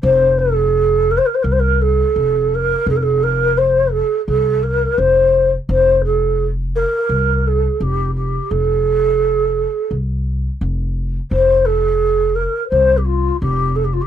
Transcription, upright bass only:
\new Staff \with { instrumentName = "Upright bass" } { \clef bass \time 4/4 \tempo 4 = 85 f,,2 c,4 f,,4 | f,,2 c,4 f,,4 | f,,2 c,4 f,,4 | f,,2 c,4 f,,4 |
f,,2 c,4 f,,4 | }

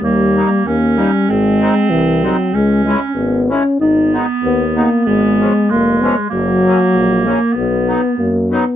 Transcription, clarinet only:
\new Staff \with { instrumentName = "Clarinet" } { \time 2/4 \key cis \dorian \tempo 4 = 96 ais4 cis'4 | bis2 | cis'4. r8 | b2 |
b4 gis4 | ais2 | b4. r8 | }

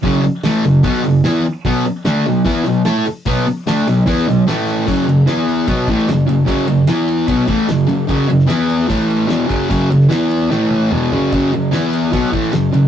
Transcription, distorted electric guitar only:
\new Staff \with { instrumentName = "Distorted electric guitar" } { \clef bass \time 4/4 \key b \lydian \tempo 4 = 149 <fis, cis fis>8 r8 <a, e a>8 <fis, cis>8 <b, fis b>8 <fis, cis>8 <e b e'>8 r8 | <b, fis b>8 r8 <d a d'>8 <b, fis>8 <e b e'>8 <b, fis>8 <a e' a'>8 r8 | <b, fis b>8 r8 <d a d'>8 <b, fis>8 <e b e'>8 <b, fis>8 <a, e a>4 | <fis, cis fis>8 <fis, cis>8 <e b e'>4 <b, fis b>8 <a, e a>8 <fis, cis>8 <fis, cis>8 |
<fis, cis fis>8 <fis, cis>8 <e b e'>4 <b, fis b>8 <a, e a>8 <fis, cis>8 <fis, cis>8 | <fis, cis fis>8 <fis, cis>8 <e b e'>4 <a, e a>4 <e, b, e>8 <fis, cis fis>8 | <fis, cis fis>8 <fis, cis>8 <e b e'>4 <a, e a>4 <e, b, e>8 <fis, cis fis>8 | <fis, cis fis>8 <fis, cis>8 <e b e'>4 <b, fis b>8 <a, e a>8 <fis, cis>8 <fis, cis>8 | }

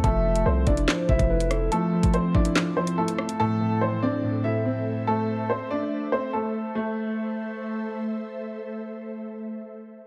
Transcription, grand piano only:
\new Staff \with { instrumentName = "Grand piano" } { \clef bass \time 4/4 \key a \minor \tempo 4 = 143 f8 f8 a8 e'8 f8 f8 e'4 | f8 f8 a8 e'8 f8 f8 e'4 | a,8 a,8 e8 c'8 a,8 a,8 c'4~ | c'4. r2 r8 |
r1 | r1 | }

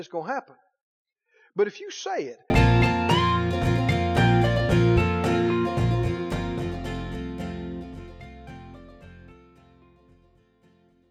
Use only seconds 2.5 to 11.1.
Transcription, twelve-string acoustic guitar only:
\new Staff \with { instrumentName = "Twelve-string acoustic guitar" } { \time 4/4 \key f \major \tempo 4 = 111 <bes, f bes c' f'>8 <f bes c' f'>8 <bes, f bes c' f'>8. <bes c' f'>16 <f bes c' f'>16 <bes c' f'>16 <f bes c' f'>8 <bes, f bes c' f'>8 <f bes c' f'>16 <bes c' f'>16 | <bes, f bes c' f'>8 <f bes c' f'>8 <bes, f bes c' f'>8. <bes c' f'>16 <f bes c' f'>16 <bes c' f'>16 <f bes c' f'>8 <bes, f bes c' f'>8 <f a c' f'>16 <f a c' f'>16 | <f, c f a c' f'>8 <f a c' f'>8 <f, c f a c' f'>8. <f a c' f'>16 <f a c' f'>16 <f a c' f'>16 <f a c' f'>8 <f, c f a c' f'>8 <f a c' f'>16 <f a c' f'>16 | <f, c f a c' f'>8 <f a c' f'>8 <f, c f a c' f'>8. <f a c' f'>16 <f a c' f'>16 <f a c' f'>16 <f a c' f'>8 <f, c f a c' f'>8 <f a c' f'>16 <f a c' f'>16 | }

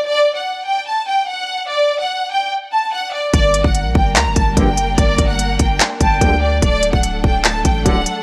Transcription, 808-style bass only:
\new Staff \with { instrumentName = "808-style bass" } { \clef bass \time 4/4 \key g \minor \tempo 4 = 146 r1 | r1 | g,,8. g,,8 bes,,16 g,,8 d,16 g,,16 g,,8 g,,8 fis,,8 | g,,8 g,,4 g,,8 r8 g,,8 d,4 |
d,,8. d,,8. d,,4 a,,8 d,,8 r8 | }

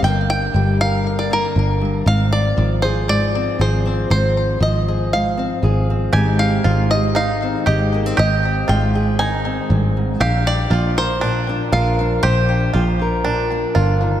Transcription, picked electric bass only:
\new Staff \with { instrumentName = "Picked electric bass" } { \clef bass \time 4/4 \key f \dorian \tempo 4 = 118 g,,4 g,,2 g,,4 | aes,,4 aes,,2 aes,,4 | aes,,4 aes,,2 aes,,4 | aes,,4 aes,,2 aes,,4 |
aes,,4 aes,,2 aes,,4 | bes,,4 bes,,2 bes,,4 | bes,,4 bes,,2 g,,4 | }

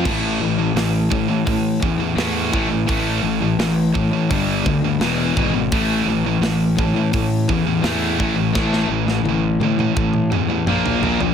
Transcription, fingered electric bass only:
\new Staff \with { instrumentName = "Fingered electric bass" } { \clef bass \time 4/4 \key g \mixolydian \tempo 4 = 85 a,,8 a,,8 a,,8 a,8 a,8 e,8 e,8 a,,8 | a,,8 a,,8 a,,8 a,8 g,,8 d,8 e,,8 gis,,8 | a,,8 a,,8 a,,8 a,8 a,8 e,8 e,8 a,,8 | a,,8 a,,8 a,,8 a,8 a,8 e,8 bes,,8 bes,,8 | }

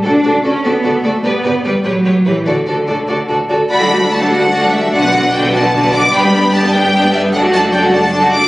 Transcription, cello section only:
\new Staff \with { instrumentName = "Cello section" } { \clef bass \time 6/8 \key d \major \tempo 4. = 99 d'4 cis'8 b4 a8 | b4 g8 fis4 e8 | d2~ d8 r8 | d,2. |
b,2. | g,2. | fis,2. | }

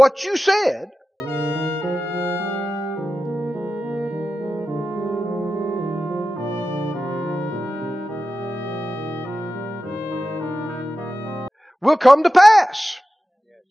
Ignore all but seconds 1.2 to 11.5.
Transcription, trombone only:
\new Staff \with { instrumentName = "Trombone" } { \clef bass \time 3/4 \key ees \major \tempo 4 = 105 r2. | f8 bes8 aes8 bes8 g8 aes8 | aes2 g4 | f4 f4 g4 |
ees8 g8 f8 ees8 f8 g8 | ees2 g4 | }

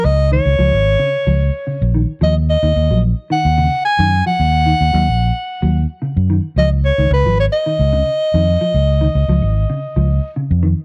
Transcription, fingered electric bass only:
\new Staff \with { instrumentName = "Fingered electric bass" } { \clef bass \time 4/4 \key des \mixolydian \tempo 4 = 110 des,8. des,16 des,16 aes,,8 r8 des,8 r8 bes,,8 r16 | ees,8. ees,16 ees,16 bes,,8 r8 ees,8 r8 ges,8 r16 | ees,8. ees,16 ees,16 bes,,8 r8 ees,8 r8 ges,8 r16 | des,8. des,16 des,16 aes,,8 r8 des,8 r8 f,8 r16 |
des,8. des,16 des,16 aes,,8 r8 des,8 r8 f,8 r16 | }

